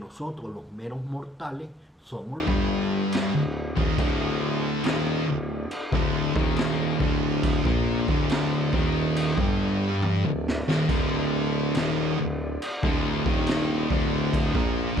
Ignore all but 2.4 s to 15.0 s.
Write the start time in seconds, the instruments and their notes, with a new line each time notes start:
Already playing: synth drone D4 A4 D5
2.47 tuba G1, distorted electric guitar G2 G3, kick
3.12 snare, crash
3.34 tuba D1, distorted electric guitar D2
3.76 tuba D#1, distorted electric guitar D#2 D#3, kick
3.98 tuba D1, distorted electric guitar D2 D3, kick, crash
4.84 tuba D#1, distorted electric guitar D#2 D#3, snare, crash
5.27 tuba D1, distorted electric guitar D2
5.71 crash
5.92 tuba D1, distorted electric guitar D2 D3, kick
6.35 tuba D#1, distorted electric guitar D#2 D#3, kick
6.57 snare, crash
6.99 tuba D1, distorted electric guitar D2 D3, kick
7.43 kick, crash
7.64 tuba A#1, distorted electric guitar A#2 A#3, kick
8.08 tuba D1, distorted electric guitar D2 D3, kick
8.29 snare, crash
8.73 tuba D#1, distorted electric guitar D#2 D#3, kick
9.16 crash
9.38 tuba G1, distorted electric guitar G2 G3, kick
10.02 high tom
10.25 tuba D1, distorted electric guitar D2
10.48 snare
10.68 tuba D#1, distorted electric guitar D#2 D#3, snare
10.88 tuba D1, distorted electric guitar D2 D3, synth drone G4, kick, crash
11.75 tuba D#1, distorted electric guitar D#2 D#3, snare, crash
12.18 tuba D1, distorted electric guitar D2
12.62 crash
12.83 tuba D1, distorted electric guitar D2 D3, kick
13.26 tuba D#1, distorted electric guitar D#2 D#3, kick
13.47 snare, crash
13.90 tuba D1, distorted electric guitar D2 D3, kick
14.33 kick, crash
14.55 tuba A#1, distorted electric guitar A#2 A#3, kick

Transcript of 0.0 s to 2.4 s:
nosotros los meros mortales somos